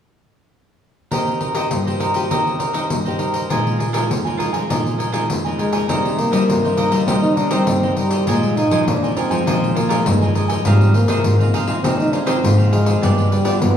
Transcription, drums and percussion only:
1.11 pandeiro medium
1.27 pandeiro soft
1.41 pandeiro soft
1.55 pandeiro medium
1.71 pandeiro medium
1.87 pandeiro soft
2.00 pandeiro medium
2.14 pandeiro medium
2.31 pandeiro medium
2.47 pandeiro soft
2.60 pandeiro medium
2.74 pandeiro medium
2.90 pandeiro medium
3.06 pandeiro soft
3.19 pandeiro soft
3.34 pandeiro soft
3.50 pandeiro medium
3.67 pandeiro soft
3.80 pandeiro soft
3.94 pandeiro medium
4.11 pandeiro medium
4.27 pandeiro soft
4.40 pandeiro medium
4.54 pandeiro medium
4.70 pandeiro medium
4.87 pandeiro soft
5.00 pandeiro medium
5.14 pandeiro medium
5.30 pandeiro medium
5.46 pandeiro soft
5.59 pandeiro soft
5.73 pandeiro medium
5.89 pandeiro medium
6.05 pandeiro soft
6.18 pandeiro soft
6.33 pandeiro medium
6.50 pandeiro medium
6.65 pandeiro soft
6.77 pandeiro medium
6.92 pandeiro medium
7.08 pandeiro medium
7.23 pandeiro soft
7.37 pandeiro medium
7.51 pandeiro medium
7.67 pandeiro medium
7.83 pandeiro soft
7.97 pandeiro soft
8.11 pandeiro medium
8.27 pandeiro medium
8.43 pandeiro soft
8.57 pandeiro soft
8.71 pandeiro medium
8.88 pandeiro medium
9.04 pandeiro soft
9.17 pandeiro medium
9.31 pandeiro medium
9.47 pandeiro medium
9.64 pandeiro soft
9.76 pandeiro medium
9.90 pandeiro medium
10.06 pandeiro medium
10.22 pandeiro soft
10.35 pandeiro soft
10.50 pandeiro medium
10.65 pandeiro medium
10.81 pandeiro soft
10.94 pandeiro soft
11.08 pandeiro medium
11.24 pandeiro medium
11.41 pandeiro soft
11.54 pandeiro medium
11.68 pandeiro medium
11.84 pandeiro medium
12.00 pandeiro soft
12.13 pandeiro medium
12.27 pandeiro medium
12.44 pandeiro medium
12.59 pandeiro soft
12.73 pandeiro medium
12.86 pandeiro medium
13.03 pandeiro medium
13.18 pandeiro soft
13.32 pandeiro soft
13.45 pandeiro medium
13.62 pandeiro medium

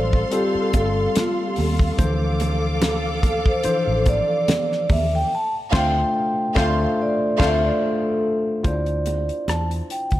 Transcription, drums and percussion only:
0.13 kick medium
0.32 closed hi-hat medium
0.73 kick medium
0.73 closed hi-hat medium
0.73 muted conga medium
1.15 snare loud
1.15 closed hi-hat loud
1.15 high conga medium
1.56 open hi-hat medium
1.56 high conga medium
1.79 kick medium
1.99 kick loud
1.99 closed hi-hat medium
1.99 muted conga soft
2.40 closed hi-hat medium
2.40 muted conga soft
2.82 snare loud
2.82 closed hi-hat medium
2.82 high conga medium
3.23 kick medium
3.23 closed hi-hat medium
3.23 muted conga soft
3.46 kick medium
3.64 closed hi-hat medium
4.06 kick medium
4.06 closed hi-hat medium
4.06 muted conga medium
4.48 snare loud
4.48 closed hi-hat loud
4.48 high conga medium
4.72 snare soft
4.89 kick medium
4.89 open hi-hat medium
4.89 high conga medium
5.72 kick loud
5.72 snare loud
5.72 crash medium
6.56 kick loud
6.56 snare loud
7.40 kick loud
7.40 snare loud
7.40 crash medium
8.64 kick medium
8.64 closed hi-hat medium
8.64 muted conga soft
8.86 closed hi-hat soft
9.06 closed hi-hat medium
9.06 muted conga soft
9.29 closed hi-hat soft
9.48 cross-stick medium
9.48 closed hi-hat medium
9.48 high conga medium
9.71 closed hi-hat soft
9.90 closed hi-hat medium
10.11 kick medium
10.11 closed hi-hat soft

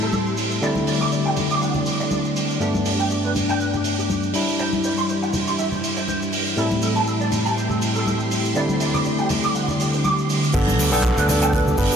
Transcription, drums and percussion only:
0.01 shaker soft
0.12 high conga medium
0.12 shaker medium
0.26 shaker soft
0.37 open hi-hat loud
0.37 high bongo soft
0.37 shaker medium
0.51 shaker soft
0.62 shaker medium
0.75 high conga medium
0.75 shaker soft
0.87 open hi-hat loud
0.87 shaker medium
1.01 shaker soft
1.12 shaker medium
1.26 shaker soft
1.36 open hi-hat loud
1.36 high bongo medium
1.36 high conga medium
1.36 low conga medium
1.36 shaker medium
1.50 open hi-hat medium
1.50 shaker soft
1.62 shaker soft
1.74 low conga medium
1.74 shaker soft
1.86 open hi-hat loud
1.86 shaker medium
2.00 shaker soft
2.11 high conga medium
2.11 shaker medium
2.25 shaker soft
2.36 open hi-hat loud
2.36 shaker medium
2.50 shaker soft
2.61 shaker medium
2.74 high conga medium
2.74 shaker soft
2.85 open hi-hat loud
2.85 shaker medium
2.99 shaker soft
3.10 shaker medium
3.24 shaker soft
3.35 open hi-hat medium
3.35 high bongo medium
3.35 high conga medium
3.35 low conga medium
3.35 shaker medium
3.49 shaker soft
3.60 shaker medium
3.73 low conga medium
3.73 shaker soft
3.84 open hi-hat medium
3.84 shaker medium
3.99 shaker soft
4.10 high conga medium
4.10 shaker medium
4.23 shaker soft
4.33 open hi-hat loud
4.33 high bongo soft
4.33 shaker medium
4.48 shaker medium
4.58 shaker medium
4.72 high conga medium
4.72 shaker soft
4.84 open hi-hat medium
4.84 shaker medium
4.98 shaker soft
5.09 shaker medium
5.23 shaker soft
5.33 open hi-hat medium
5.33 high bongo medium
5.33 low conga medium
5.33 shaker medium
5.47 open hi-hat medium
5.47 shaker soft
5.59 shaker medium
5.72 low conga medium
5.72 shaker soft
5.84 open hi-hat medium
5.84 shaker medium
5.97 shaker soft
6.08 high conga medium
6.08 shaker medium
6.22 shaker soft
6.33 open hi-hat loud
6.33 shaker medium
6.46 shaker medium
6.58 shaker medium
6.71 high conga medium
6.71 shaker soft
6.82 open hi-hat medium
6.82 shaker medium
6.95 shaker soft
7.07 shaker medium
7.21 shaker soft
7.32 open hi-hat medium
7.32 high bongo medium
7.32 low conga medium
7.32 shaker medium
7.46 shaker soft
7.58 shaker medium
7.70 low conga medium
7.70 shaker soft
7.82 open hi-hat loud
7.82 shaker medium
7.95 shaker soft
8.06 high conga medium
8.06 shaker medium
8.20 shaker soft
8.30 open hi-hat medium
8.30 high bongo soft
8.30 shaker medium
8.45 shaker medium
8.55 shaker medium
8.69 high conga medium
8.69 shaker soft
8.80 open hi-hat loud
8.80 shaker medium
8.94 low conga medium
8.94 shaker soft
9.04 high bongo soft
9.04 shaker soft
9.18 shaker soft
9.29 open hi-hat medium
9.29 high bongo medium
9.29 high conga medium
9.29 low conga medium
9.29 shaker medium
9.43 open hi-hat medium
9.43 shaker soft
9.55 shaker medium
9.68 low conga medium
9.68 shaker soft
9.80 open hi-hat medium
9.80 shaker medium
9.93 shaker soft
10.04 high conga medium
10.04 shaker medium
10.18 shaker soft
10.30 open hi-hat medium
10.30 shaker medium
10.44 shaker soft
10.54 kick loud
10.54 closed hi-hat loud
10.54 crash loud
10.54 shaker medium
10.67 high conga medium
10.67 shaker soft
10.79 open hi-hat loud
10.79 shaker medium
10.93 shaker medium
11.03 kick loud
11.03 clap loud
11.03 closed hi-hat medium
11.03 shaker medium
11.17 closed hi-hat medium
11.17 shaker soft
11.28 open hi-hat loud
11.28 high bongo medium
11.28 high conga medium
11.28 low conga medium
11.28 shaker medium
11.42 closed hi-hat medium
11.42 shaker medium
11.53 kick loud
11.53 closed hi-hat loud
11.53 shaker medium
11.67 low conga medium
11.67 shaker soft
11.78 kick medium
11.78 open hi-hat loud
11.78 shaker medium
11.91 closed hi-hat soft
11.91 shaker medium

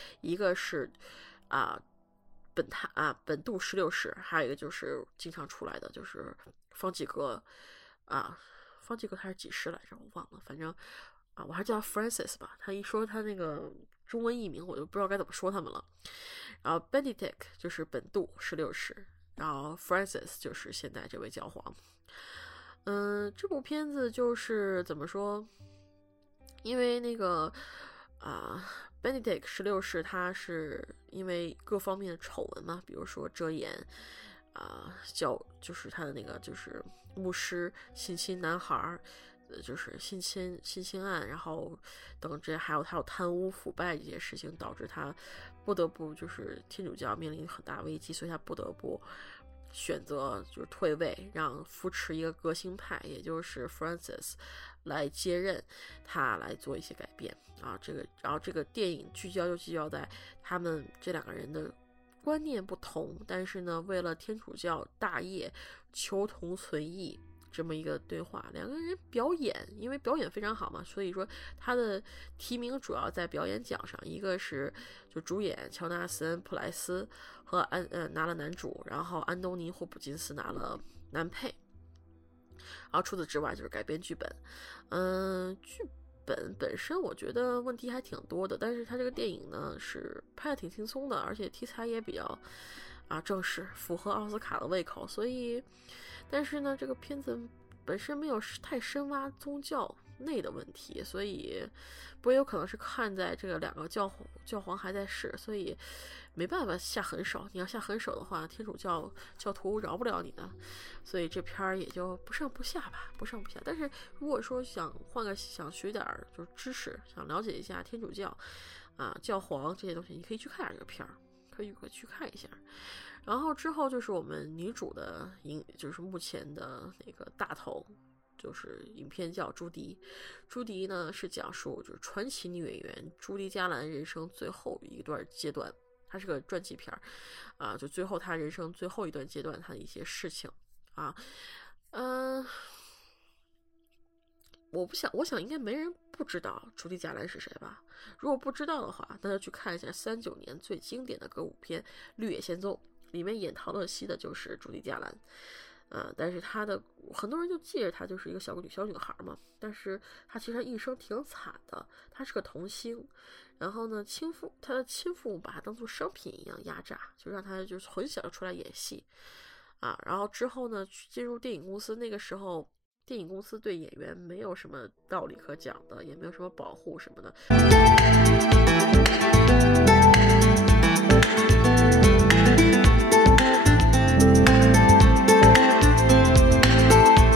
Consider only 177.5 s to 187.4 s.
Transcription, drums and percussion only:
177.59 cabasa soft
177.71 kick loud
177.71 cabasa medium
177.86 udu medium
177.86 cabasa soft
177.98 finger snap medium
177.98 cabasa soft
178.13 cabasa soft
178.26 cabasa medium
178.41 cabasa soft
178.52 kick loud
178.52 cabasa soft
178.68 cabasa soft
178.80 cabasa medium
178.94 kick loud
178.94 cabasa soft
179.06 finger snap medium
179.06 cabasa soft
179.21 cabasa soft
179.33 udu medium
179.33 cabasa medium
179.48 kick medium
179.48 cabasa soft
179.60 cabasa soft
179.75 cabasa soft
179.87 cabasa medium
180.02 cabasa soft
180.14 finger snap loud
180.14 cabasa soft
180.29 cabasa soft
180.42 cabasa medium
180.56 udu medium
180.56 cabasa soft
180.68 kick loud
180.68 cabasa soft
180.84 cabasa soft
180.96 cabasa medium
181.10 finger snap soft
181.10 cabasa soft
181.23 finger snap medium
181.23 cabasa soft
181.38 cabasa soft
181.49 kick medium
181.49 udu medium
181.49 cabasa medium
181.65 cabasa soft
181.77 cabasa soft
181.92 cabasa soft
182.03 kick loud
182.03 cabasa medium
182.18 udu medium
182.18 cabasa soft
182.30 finger snap loud
182.30 cabasa soft
182.46 cabasa soft
182.58 cabasa medium
182.73 cabasa soft
182.84 kick loud
182.84 cabasa soft
183.00 cabasa soft
183.12 cabasa medium
183.26 kick loud
183.26 cabasa soft
183.38 finger snap medium
183.38 cabasa soft
183.54 cabasa soft
183.65 udu medium
183.65 cabasa medium
183.80 kick medium
183.80 cabasa soft
183.93 cabasa soft
184.08 cabasa soft
184.20 cabasa medium
184.35 cabasa soft
184.47 finger snap loud
184.47 cabasa soft
184.62 cabasa soft
184.74 cabasa medium
184.88 udu medium
184.88 cabasa soft
185.00 kick loud
185.00 cabasa soft
185.16 cabasa soft
185.29 cabasa medium
185.43 finger snap soft
185.43 cabasa soft
185.55 finger snap medium
185.55 cabasa soft
185.70 cabasa soft
185.81 kick medium
185.81 cabasa medium
185.98 cabasa soft
186.10 cabasa soft
186.25 cabasa soft
186.36 kick loud
186.36 cabasa medium
186.51 udu medium
186.51 cabasa soft
186.63 finger snap loud
186.63 cabasa soft
186.79 cabasa soft
186.91 cabasa medium
187.06 cabasa soft
187.17 kick loud
187.17 cabasa soft

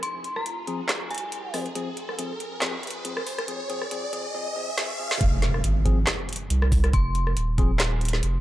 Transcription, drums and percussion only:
0.03 closed hi-hat medium
0.24 closed hi-hat soft
0.36 cross-stick medium
0.46 closed hi-hat medium
0.67 closed hi-hat medium
0.89 snare loud
0.89 clap medium
0.89 closed hi-hat medium
1.11 closed hi-hat soft
1.14 closed hi-hat medium
1.18 closed hi-hat medium
1.32 closed hi-hat medium
1.54 cross-stick soft
1.54 open hi-hat medium
1.66 closed hi-hat soft
1.75 closed hi-hat medium
1.97 closed hi-hat medium
2.09 cross-stick medium
2.19 closed hi-hat medium
2.40 closed hi-hat medium
2.62 snare loud
2.62 clap medium
2.62 closed hi-hat medium
2.83 closed hi-hat medium
2.87 closed hi-hat medium
2.91 closed hi-hat medium
3.05 closed hi-hat medium
3.17 cross-stick medium
3.27 open hi-hat loud
3.38 cross-stick medium
3.38 closed hi-hat soft
3.48 closed hi-hat medium
3.70 closed hi-hat medium
3.82 cross-stick medium
3.91 closed hi-hat medium
4.13 closed hi-hat medium
4.78 snare loud
5.11 snare medium
5.21 kick loud
5.21 closed hi-hat medium
5.42 snare soft
5.42 closed hi-hat medium
5.54 cross-stick medium
5.64 closed hi-hat medium
5.86 kick medium
5.86 closed hi-hat medium
6.07 snare loud
6.07 clap medium
6.07 closed hi-hat medium
6.29 closed hi-hat soft
6.33 closed hi-hat medium
6.36 closed hi-hat medium
6.50 closed hi-hat medium
6.62 cross-stick medium
6.72 kick loud
6.72 open hi-hat medium
6.84 cross-stick medium
6.84 closed hi-hat soft
6.93 kick loud
6.93 closed hi-hat medium
7.15 closed hi-hat medium
7.27 cross-stick medium
7.37 closed hi-hat medium
7.58 kick loud
7.58 closed hi-hat medium
7.80 snare loud
7.80 clap medium
7.80 closed hi-hat medium
8.01 closed hi-hat soft
8.05 closed hi-hat medium
8.08 closed hi-hat medium
8.13 snare soft
8.23 closed hi-hat medium

